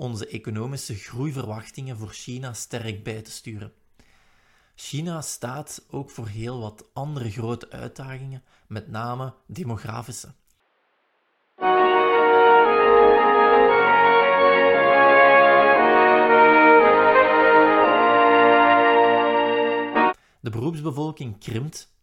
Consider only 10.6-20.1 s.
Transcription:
11.61 11.93 D#2 soft
11.61 12.62 D#2 soft
11.61 11.77 F#3 soft
11.61 14.71 A#3 soft
11.61 11.78 D#4 soft
11.61 12.62 D#4 soft
11.61 12.09 F#4 soft
11.61 11.77 F#5 soft
11.78 11.96 A#3 soft
11.78 11.95 F#4 soft
11.78 11.96 A#5 soft
11.95 12.13 F#3 soft
11.95 12.13 D#4 soft
11.95 12.13 F#5 soft
12.13 12.31 A#3 soft
12.13 12.31 F#4 soft
12.13 12.67 A#4 soft
12.13 12.31 A#5 soft
12.30 12.47 F#3 soft
12.30 12.46 D#4 soft
12.30 12.47 F#5 soft
12.47 12.63 A#3 soft
12.47 12.65 F#4 soft
12.47 12.65 A#5 soft
12.64 12.98 G#1 soft
12.64 13.70 G#2 soft
12.64 12.81 A#3 soft
12.64 13.70 C4 soft
12.64 12.81 D#4 soft
12.64 13.16 G#4 soft
12.64 12.81 G#5 soft
12.81 13.00 A#3 soft
12.81 13.00 C4 soft
12.81 12.99 A#5 soft
12.99 13.18 A#3 soft
12.99 13.18 D#4 soft
12.99 13.17 G#5 soft
13.17 13.34 A#3 soft
13.17 13.35 C4 soft
13.17 13.68 G#4 soft
13.17 13.35 A#5 soft
13.35 13.52 A#3 soft
13.35 13.51 D#4 soft
13.35 13.51 G#5 soft
13.52 13.69 A#3 soft
13.52 13.70 C4 soft
13.52 13.70 A#5 soft
13.69 14.02 F#1 soft
13.69 14.72 F#2 soft
13.69 13.86 A#3 soft
13.69 14.72 C#4 soft
13.69 13.86 F#4 soft
13.69 14.21 A#4 medium
13.69 13.86 C#6 soft
13.87 14.04 C#4 soft
13.87 14.05 A#4 soft
13.87 14.05 A#5 soft
14.04 14.22 A#3 soft
14.04 14.22 F#4 soft
14.04 14.22 C#6 soft
14.22 14.40 C#4 soft
14.22 14.40 A#4 soft
14.22 15.79 C#5 medium
14.22 14.39 A#5 soft
14.39 14.55 A#3 soft
14.39 14.56 F#4 soft
14.39 14.55 C#6 soft
14.55 14.73 C#4 soft
14.55 14.75 A#4 soft
14.55 14.74 A#5 soft
14.74 15.77 C#2 soft
14.74 15.06 C#2 soft
14.74 14.90 G#3 soft
14.74 15.77 G#3 soft
14.74 15.77 F4 soft
14.74 14.91 F4 soft
14.74 14.90 F5 soft
14.90 15.08 C#4 soft
14.90 15.09 G#4 soft
14.90 15.09 G#5 soft
15.09 15.26 G#3 soft
15.09 15.26 F4 soft
15.09 15.26 F5 soft
15.25 15.43 C#4 soft
15.25 15.43 G#4 soft
15.25 15.43 G#5 soft
15.42 15.58 G#3 soft
15.42 15.59 F4 soft
15.42 15.58 F5 soft
15.60 15.77 C#4 soft
15.60 15.77 G#4 soft
15.60 15.77 G#5 soft
15.77 16.77 D#2 soft
15.77 16.10 D#2 soft
15.77 16.25 A#3 soft
15.77 16.26 A#3 soft
15.77 16.25 D#4 soft
15.77 16.27 D#4 soft
15.77 16.28 F#4 medium
15.77 16.26 D#5 soft
16.28 16.80 A#3 soft
16.28 16.80 D#4 soft
16.28 16.82 A#4 medium
16.28 16.79 D#5 soft
16.80 17.12 G#1 soft
16.80 17.85 G#2 soft
16.80 17.85 C4 soft
16.80 17.83 D#4 soft
16.80 16.96 G#4 medium
16.80 17.83 D#5 soft
16.97 17.13 A#4 medium
17.14 17.22 C5 medium
17.32 17.68 A#4 medium
17.66 17.86 G#4 medium
17.84 18.17 A#1 soft
17.84 19.77 A#2 soft
17.84 19.73 A#3 soft
17.84 19.77 A#3 soft
17.84 19.73 D4 soft
17.84 19.77 D4 soft
17.84 19.42 F4 medium
17.84 19.73 A#5 soft
19.94 20.10 D#2 soft
19.94 20.02 D#2 soft
19.94 20.11 A#3 soft
19.94 20.13 A#3 soft
19.94 20.13 D#4 soft
19.94 20.12 D#4 soft
19.94 20.13 F#4 soft
19.94 20.13 A#5 soft

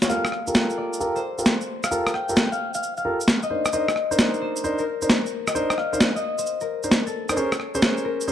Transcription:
0.02 0.08 F4 medium
0.02 0.08 F#4 medium
0.02 0.08 C#5 medium
0.02 snare medium
0.02 closed hi-hat medium
0.02 cabasa medium
0.09 0.22 F4 medium
0.09 0.22 G4 medium
0.09 0.22 A4 medium
0.09 0.22 A#4 medium
0.09 1.76 F5 medium
0.09 cabasa medium
0.25 cross-stick medium
0.25 cabasa soft
0.32 cross-stick soft
0.47 0.99 F4 medium
0.47 0.99 G4 medium
0.47 0.99 A4 medium
0.47 0.99 A#4 medium
0.47 cabasa medium
0.54 snare loud
0.54 cabasa medium
0.70 cabasa soft
0.78 2.62 D5 medium
0.93 cabasa medium
1.00 1.18 F4 medium
1.00 1.18 G4 medium
1.00 1.18 A4 medium
1.00 1.18 A#4 loud
1.00 cabasa medium
1.16 1.45 C5 medium
1.16 cabasa soft
1.38 1.50 F4 medium
1.38 1.50 G4 medium
1.38 1.50 A4 medium
1.38 1.50 A#4 medium
1.38 cabasa medium
1.46 3.44 C5 medium
1.46 snare loud
1.46 cabasa medium
1.61 cabasa soft
1.83 2.51 F5 medium
1.83 cross-stick medium
1.83 cabasa medium
1.91 2.09 F4 medium
1.91 2.09 G4 medium
1.91 2.09 A4 medium
1.91 2.09 A#4 loud
1.91 cabasa medium
2.07 cross-stick medium
2.07 cabasa soft
2.14 3.69 G5 medium
2.14 cross-stick soft
2.29 2.41 F4 medium
2.29 2.41 G4 medium
2.29 2.41 A4 medium
2.29 2.41 A#4 medium
2.29 cabasa medium
2.36 snare loud
2.36 cabasa medium
2.52 2.74 F5 medium
2.52 cabasa soft
2.74 2.97 F5 medium
2.74 cabasa medium
2.83 cabasa medium
2.97 4.64 F5 medium
2.97 cabasa soft
3.05 3.17 F4 medium
3.05 3.17 G4 medium
3.05 3.17 A4 medium
3.05 3.17 A#4 medium
3.21 cabasa medium
3.28 snare loud
3.28 cabasa medium
3.43 3.73 D#5 medium
3.43 cabasa soft
3.50 3.63 D4 medium
3.50 3.63 D#4 medium
3.50 3.63 A#4 medium
3.50 3.63 C5 medium
3.65 cross-stick medium
3.65 cabasa medium
3.73 3.85 D4 medium
3.73 3.85 D#4 medium
3.73 3.85 A#4 medium
3.73 3.85 C5 medium
3.73 5.47 D#5 medium
3.73 cabasa medium
3.88 cross-stick medium
3.88 cabasa soft
3.96 cross-stick soft
4.11 4.62 D4 medium
4.11 4.62 D#4 medium
4.11 4.62 A#4 medium
4.11 4.62 C5 medium
4.11 cabasa medium
4.19 snare loud
4.19 cabasa medium
4.34 cabasa soft
4.41 6.38 C5 medium
4.56 cabasa medium
4.64 4.81 D4 medium
4.64 4.81 D#4 medium
4.64 4.81 A#4 medium
4.64 4.81 C5 loud
4.64 cabasa medium
4.78 5.09 A#4 medium
4.78 cabasa soft
5.02 5.14 D4 medium
5.02 5.14 D#4 medium
5.02 5.14 A#4 medium
5.02 5.14 C5 medium
5.02 cabasa medium
5.09 6.61 A#4 medium
5.09 snare loud
5.09 cabasa medium
5.26 cabasa soft
5.47 6.15 D#5 medium
5.47 cross-stick medium
5.47 cabasa medium
5.55 5.72 D4 medium
5.55 5.72 D#4 medium
5.55 5.72 A#4 medium
5.55 5.72 C5 loud
5.55 cabasa medium
5.70 cross-stick medium
5.70 cabasa soft
5.78 7.44 F5 medium
5.78 cross-stick soft
5.93 6.05 D4 medium
5.93 6.05 D#4 medium
5.93 6.05 A#4 medium
5.93 6.05 C5 medium
5.93 cabasa medium
6.01 snare loud
6.01 cabasa medium
6.16 7.94 D#5 medium
6.16 cabasa soft
6.38 7.43 C5 medium
6.38 cabasa medium
6.46 cabasa medium
6.61 7.12 A#4 medium
6.61 cabasa soft
6.83 6.96 D4 medium
6.83 6.96 D#4 medium
6.83 6.96 A#4 medium
6.83 6.96 C5 medium
6.83 cabasa medium
6.91 snare loud
6.91 cabasa medium
7.06 8.11 A4 medium
7.06 cabasa soft
7.29 7.35 D4 medium
7.29 7.35 D#4 medium
7.29 7.35 A#4 medium
7.29 7.35 C5 medium
7.29 cross-stick medium
7.29 cabasa medium
7.37 7.49 C#4 medium
7.37 7.49 G#4 medium
7.37 7.49 A#4 medium
7.37 7.49 C5 medium
7.37 8.31 C#5 medium
7.37 cabasa medium
7.52 cross-stick medium
7.52 cabasa soft
7.60 cross-stick soft
7.75 8.26 C#4 medium
7.75 8.26 G#4 medium
7.75 8.26 A#4 medium
7.75 8.26 C5 loud
7.75 cabasa medium
7.82 snare loud
7.82 cabasa medium
7.97 cabasa soft
8.05 8.31 A#4 medium
8.21 cabasa medium
8.28 8.31 C#4 medium
8.28 8.31 G#4 medium
8.28 8.31 A#4 medium
8.28 8.31 C5 loud
8.28 cabasa medium

